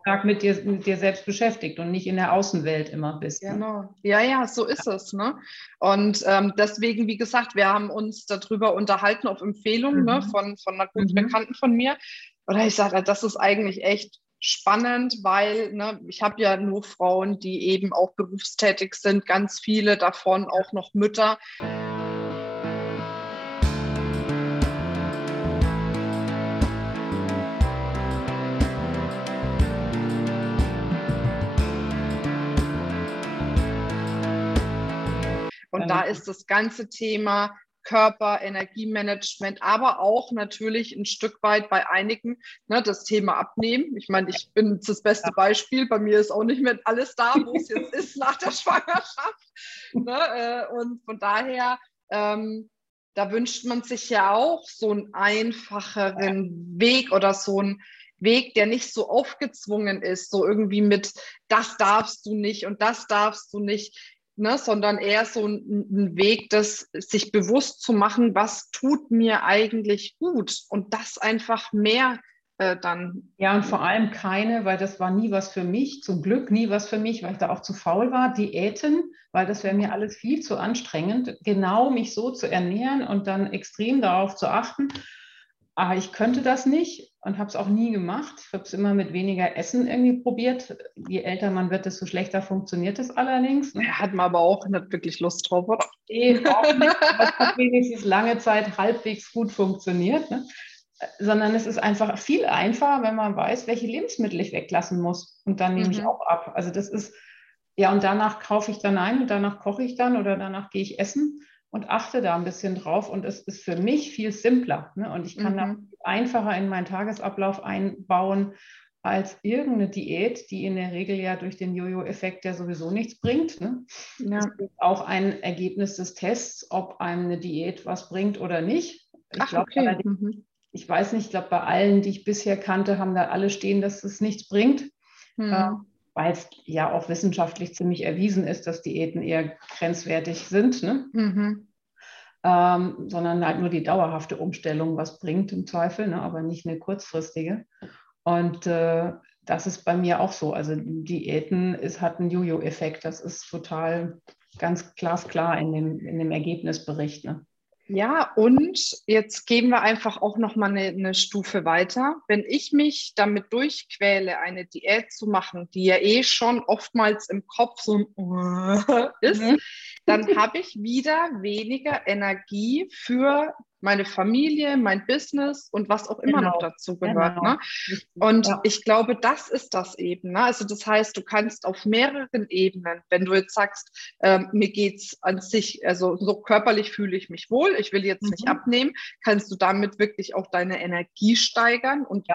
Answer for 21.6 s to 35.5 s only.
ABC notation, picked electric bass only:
X:1
M:6/8
L:1/16
Q:3/8=60
K:Dm
V:1 name="Picked electric bass" clef=bass
z12 | D,,4 D,3 F,,2 z2 E,, | A,,,2 A,,4 A,,,2 z G,,2 z | C,,4 C,3 E,,2 z2 C,, |
B,,,2 B,,4 B,,,2 z B,,,2 z | D,,4 D,3 F,,2 z2 D,, | A,,,2 A,,4 A,,,2 z B,,,2 z |]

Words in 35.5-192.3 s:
Und ja. da ist das ganze Thema Körper, Energiemanagement, aber auch natürlich ein Stück weit bei einigen ne, das Thema Abnehmen. Ich meine, ich bin das beste Beispiel. Bei mir ist auch nicht mehr alles da, wo es jetzt ist nach der Schwangerschaft. Ne, äh, und von daher, ähm, da wünscht man sich ja auch so einen einfacheren Weg oder so einen Weg, der nicht so aufgezwungen ist, so irgendwie mit, das darfst du nicht und das darfst du nicht ne, sondern eher so ein, ein, Weg, das sich bewusst zu machen, was tut mir eigentlich gut und das einfach mehr äh, dann. Ja, und vor allem keine, weil das war nie was für mich, zum Glück nie was für mich, weil ich da auch zu faul war, Diäten, weil das wäre mir alles viel zu anstrengend, genau mich so zu ernähren und dann extrem darauf zu achten. Aber ich könnte das nicht und habe es auch nie gemacht. Ich habe es immer mit weniger Essen irgendwie probiert. Je älter man wird, desto schlechter funktioniert es allerdings. Ne? Hat man aber auch nicht wirklich Lust drauf, oder? Nee, auch nicht. es hat wenigstens lange Zeit halbwegs gut funktioniert. Ne? Sondern es ist einfach viel einfacher, wenn man weiß, welche Lebensmittel ich weglassen muss. Und dann nehme mhm. ich auch ab. Also das ist, ja, und danach kaufe ich dann ein und danach koche ich dann oder danach gehe ich essen und achte da ein bisschen drauf. Und es ist für mich viel simpler. Ne? Und ich kann mhm. da einfacher in meinen Tagesablauf einbauen als irgendeine Diät, die in der Regel ja durch den Jojo-Effekt ja sowieso nichts bringt. Ne? Ja. Das ist auch ein Ergebnis des Tests, ob einem eine Diät was bringt oder nicht. Ich Ach, glaub, okay. mhm. Ich weiß nicht, ich glaube, bei allen, die ich bisher kannte, haben da alle stehen, dass es nichts bringt. Mhm. Äh, weil es ja auch wissenschaftlich ziemlich erwiesen ist, dass Diäten eher grenzwertig sind. Ne? Mhm ähm, sondern halt nur die dauerhafte Umstellung was bringt im Zweifel, ne, aber nicht eine kurzfristige. Und äh, das ist bei mir auch so. Also Diäten ist, hat einen Jojo-Effekt. Das ist total ganz glasklar in dem, in dem Ergebnisbericht. Ne? Ja, und jetzt gehen wir einfach auch noch mal eine, eine, Stufe weiter. Wenn ich mich damit durchquäle, eine Diät zu machen, die ja eh schon oftmals im Kopf so ist, mhm. dann habe ich wieder weniger Energie für meine Familie, mein Business und was auch immer genau. noch dazu gehört. Genau. Ne? Und ja. ich glaube, das ist das eben. Ne? Also das heißt, du kannst auf mehreren Ebenen, wenn du jetzt sagst, ähm, mir geht's an sich, also so körperlich fühle ich mich wohl, ich will jetzt mhm. nicht abnehmen, kannst du damit wirklich auch deine Energie steigern und ja.